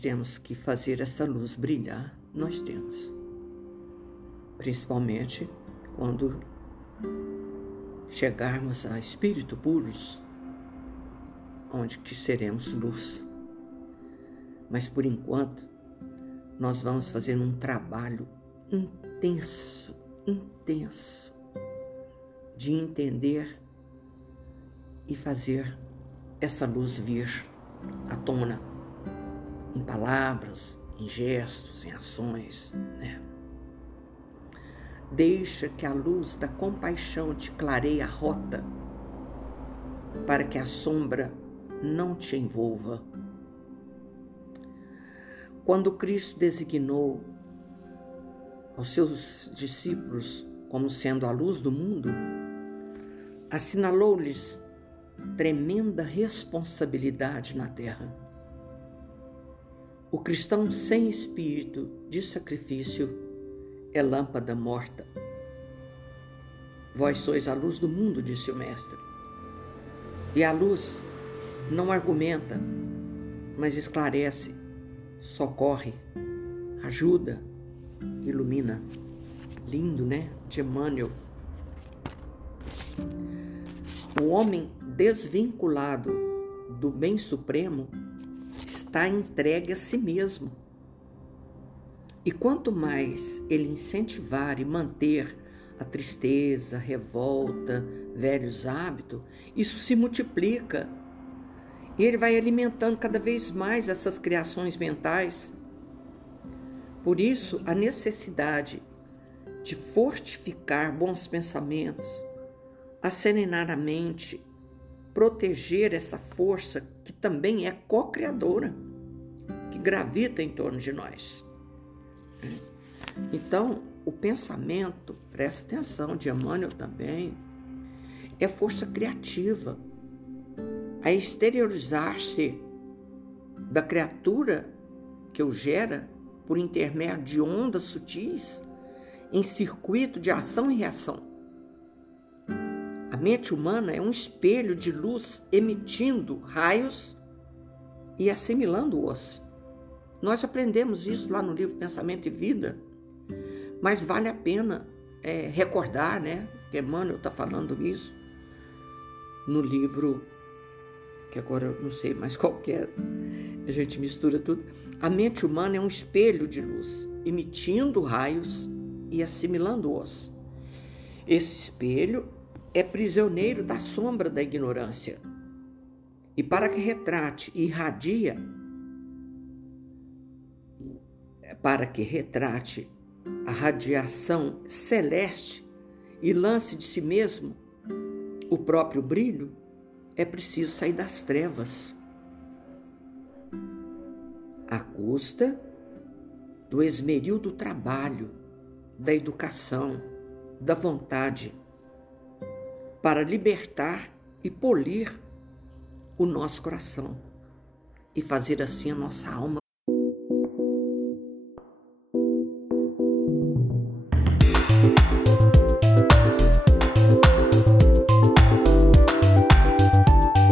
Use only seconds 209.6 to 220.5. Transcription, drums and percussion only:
210.44 finger snap loud
211.58 finger snap loud
212.71 finger snap loud
213.28 high tom soft
213.42 high tom soft
213.56 mid tom medium
213.70 mid tom medium
214.12 floor tom medium
214.27 floor tom medium
214.41 kick loud
214.41 closed hi-hat medium
214.41 crash loud
214.41 shaker medium
214.55 clap medium
214.55 shaker medium
214.69 open hi-hat medium
214.69 shaker medium
214.83 shaker medium
214.97 kick loud
214.97 clap loud
214.97 closed hi-hat medium
214.97 shaker medium
215.12 shaker medium
215.26 open hi-hat medium
215.26 shaker medium
215.40 shaker medium
215.54 kick loud
215.54 closed hi-hat medium
215.54 shaker medium
215.68 shaker medium
215.82 open hi-hat medium
215.82 shaker medium
215.97 shaker medium
216.11 kick loud
216.11 clap loud
216.11 closed hi-hat medium
216.11 shaker medium
216.25 shaker medium
216.39 open hi-hat medium
216.39 shaker soft
216.53 shaker medium
216.67 kick loud
216.67 closed hi-hat medium
216.67 shaker medium
216.81 clap medium
216.81 shaker medium
216.96 open hi-hat medium
216.96 shaker medium
217.10 shaker medium
217.24 kick loud
217.24 clap loud
217.24 closed hi-hat medium
217.24 shaker medium
217.38 shaker medium
217.52 open hi-hat medium
217.52 shaker medium
217.67 shaker medium
217.80 kick loud
217.80 closed hi-hat medium
217.80 shaker medium
217.95 shaker medium
218.09 open hi-hat medium
218.09 shaker medium
218.23 shaker medium
218.37 kick loud
218.37 clap loud
218.37 closed hi-hat medium
218.37 shaker medium
218.51 shaker soft
218.66 open hi-hat medium
218.66 shaker soft
218.80 shaker medium
218.94 kick loud
218.94 closed hi-hat medium
218.94 shaker medium
219.08 clap medium
219.08 shaker medium
219.22 open hi-hat medium
219.22 shaker medium
219.37 shaker medium
219.50 kick loud
219.50 clap loud
219.50 closed hi-hat medium
219.50 shaker medium
219.65 shaker medium
219.79 open hi-hat medium
219.79 shaker medium
219.93 shaker medium
220.07 kick loud
220.07 closed hi-hat medium
220.07 shaker medium
220.22 shaker medium
220.35 open hi-hat medium
220.35 shaker medium

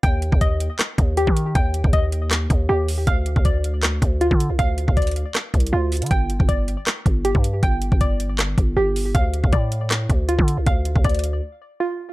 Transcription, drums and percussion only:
0.03 kick loud
0.03 closed hi-hat medium
0.22 closed hi-hat medium
0.32 kick loud
0.41 kick loud
0.41 closed hi-hat medium
0.60 closed hi-hat medium
0.79 cross-stick loud
0.79 clap loud
0.79 closed hi-hat medium
0.98 kick medium
0.98 closed hi-hat medium
1.17 closed hi-hat medium
1.27 kick medium
1.37 closed hi-hat medium
1.55 kick loud
1.55 closed hi-hat medium
1.74 closed hi-hat medium
1.84 kick loud
1.93 kick loud
1.93 closed hi-hat medium
2.12 closed hi-hat medium
2.31 cross-stick loud
2.31 clap loud
2.31 closed hi-hat medium
2.50 kick medium
2.50 closed hi-hat medium
2.88 open hi-hat medium
3.07 kick loud
3.07 closed hi-hat medium
3.26 closed hi-hat medium
3.36 kick loud
3.45 kick loud
3.45 closed hi-hat medium
3.64 closed hi-hat medium
3.83 cross-stick loud
3.83 clap loud
3.83 closed hi-hat loud
4.02 kick medium
4.02 closed hi-hat medium
4.21 closed hi-hat medium
4.31 kick loud
4.40 closed hi-hat medium
4.59 kick loud
4.59 closed hi-hat medium
4.78 closed hi-hat medium
4.88 kick loud
4.97 kick loud
4.97 closed hi-hat medium
5.02 closed hi-hat medium
5.07 closed hi-hat medium
5.11 closed hi-hat medium
5.16 closed hi-hat medium
5.35 cross-stick loud
5.35 clap loud
5.35 closed hi-hat loud
5.54 kick medium
5.54 closed hi-hat soft
5.60 closed hi-hat medium
5.67 closed hi-hat medium
5.92 closed hi-hat soft
5.92 open hi-hat medium
5.97 closed hi-hat medium
6.02 closed hi-hat medium
6.06 closed hi-hat medium
6.11 kick loud
6.11 closed hi-hat medium
6.30 closed hi-hat medium
6.40 kick loud
6.49 kick loud
6.49 closed hi-hat medium
6.68 closed hi-hat medium
6.87 cross-stick loud
6.87 clap loud
6.87 closed hi-hat medium
7.06 kick medium
7.06 closed hi-hat medium
7.25 closed hi-hat medium
7.35 kick loud
7.44 closed hi-hat medium
7.63 kick loud
7.63 closed hi-hat medium
7.82 closed hi-hat medium
7.92 kick loud
8.01 kick loud
8.01 closed hi-hat medium
8.20 closed hi-hat medium
8.39 cross-stick loud
8.39 clap loud
8.39 closed hi-hat medium
8.58 kick loud
8.58 closed hi-hat medium
8.96 open hi-hat medium
9.15 kick loud
9.15 closed hi-hat medium
9.34 closed hi-hat medium
9.44 kick loud
9.53 kick loud
9.53 closed hi-hat medium
9.72 closed hi-hat medium
9.91 cross-stick loud
9.91 clap loud
9.91 closed hi-hat medium
10.10 kick medium
10.10 closed hi-hat medium
10.29 closed hi-hat medium
10.39 kick medium
10.48 closed hi-hat medium
10.66 kick loud
10.66 closed hi-hat medium
10.85 closed hi-hat medium
10.96 kick loud
11.04 kick loud
11.04 closed hi-hat medium
11.09 closed hi-hat medium
11.15 closed hi-hat medium
11.19 closed hi-hat medium
11.24 closed hi-hat medium

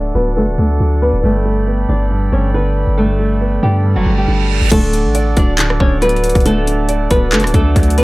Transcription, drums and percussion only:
4.72 kick loud
4.72 closed hi-hat medium
4.72 crash loud
4.93 closed hi-hat medium
5.15 closed hi-hat medium
5.37 kick loud
5.37 closed hi-hat medium
5.59 clap loud
5.59 closed hi-hat medium
5.70 cross-stick loud
5.80 kick loud
6.02 closed hi-hat medium
6.09 closed hi-hat medium
6.16 closed hi-hat medium
6.24 closed hi-hat medium
6.29 closed hi-hat medium
6.35 kick medium
6.35 closed hi-hat medium
6.40 closed hi-hat soft
6.46 closed hi-hat medium
6.67 closed hi-hat medium
6.89 closed hi-hat medium
7.11 kick loud
7.11 closed hi-hat medium
7.32 clap loud
7.32 closed hi-hat soft
7.40 closed hi-hat medium
7.44 cross-stick loud
7.44 closed hi-hat medium
7.54 kick loud
7.54 closed hi-hat medium
7.76 kick medium
7.76 closed hi-hat medium
7.83 closed hi-hat medium
7.90 closed hi-hat medium
7.98 closed hi-hat medium

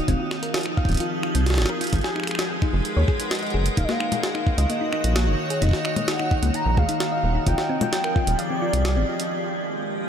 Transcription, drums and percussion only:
0.08 kick loud
0.08 closed hi-hat soft
0.31 finger snap medium
0.31 snare medium
0.43 closed hi-hat medium
0.54 snare loud
0.54 closed hi-hat soft
0.56 closed hi-hat soft
0.59 closed hi-hat soft
0.61 closed hi-hat soft
0.63 finger snap soft
0.63 closed hi-hat soft
0.77 kick loud
0.85 kick medium
0.85 closed hi-hat soft
0.92 kick medium
0.92 closed hi-hat soft
0.94 closed hi-hat soft
0.97 closed hi-hat soft
1.00 closed hi-hat medium
1.23 finger snap medium
1.35 closed hi-hat medium
1.46 snare medium
1.46 closed hi-hat soft
1.50 snare medium
1.54 snare medium
1.58 snare medium
1.62 snare medium
1.66 snare loud
1.81 closed hi-hat medium
1.84 closed hi-hat soft
1.87 closed hi-hat soft
1.90 closed hi-hat soft
1.93 kick loud
1.93 closed hi-hat soft
1.96 closed hi-hat soft
2.01 snare medium
2.01 closed hi-hat soft
2.16 finger snap soft
2.20 finger snap soft
2.24 finger snap soft
2.27 finger snap medium
2.27 closed hi-hat medium
2.31 finger snap medium
2.35 finger snap medium
2.35 snare loud
2.35 closed hi-hat soft
2.62 finger snap soft
2.62 kick loud
2.85 closed hi-hat soft
3.08 kick loud
3.20 closed hi-hat medium
3.31 snare loud
3.31 closed hi-hat soft
3.35 closed hi-hat soft
3.39 closed hi-hat soft
3.43 closed hi-hat soft
3.47 closed hi-hat soft
3.50 closed hi-hat soft
3.66 closed hi-hat medium
3.77 kick loud
3.77 closed hi-hat soft
3.89 snare medium
4.00 finger snap medium
4.12 closed hi-hat medium
4.12 low conga medium
4.23 snare loud
4.23 closed hi-hat soft
4.35 finger snap soft
4.47 kick loud
4.58 closed hi-hat medium
4.70 closed hi-hat soft
4.93 finger snap medium
5.04 closed hi-hat medium
5.16 snare loud
5.16 closed hi-hat soft
5.50 closed hi-hat medium
5.62 kick soft
5.62 closed hi-hat soft
5.64 kick medium
5.67 kick medium
5.69 kick medium
5.71 kick medium
5.71 snare medium
5.85 finger snap medium
5.96 closed hi-hat medium
5.96 low conga medium
6.08 snare loud
6.08 closed hi-hat soft
6.20 finger snap soft
6.31 kick loud
6.43 closed hi-hat medium
6.54 closed hi-hat soft
6.77 kick loud
6.77 low conga medium
6.89 closed hi-hat medium
7.00 snare loud
7.00 closed hi-hat soft
7.47 kick medium
7.47 closed hi-hat soft
7.58 snare medium
7.81 closed hi-hat medium
7.81 low conga medium
7.93 snare loud
7.93 closed hi-hat soft
8.04 finger snap soft
8.16 kick loud
8.27 closed hi-hat medium
8.39 closed hi-hat soft
8.73 closed hi-hat medium
8.85 snare loud
8.85 closed hi-hat medium
9.20 closed hi-hat medium

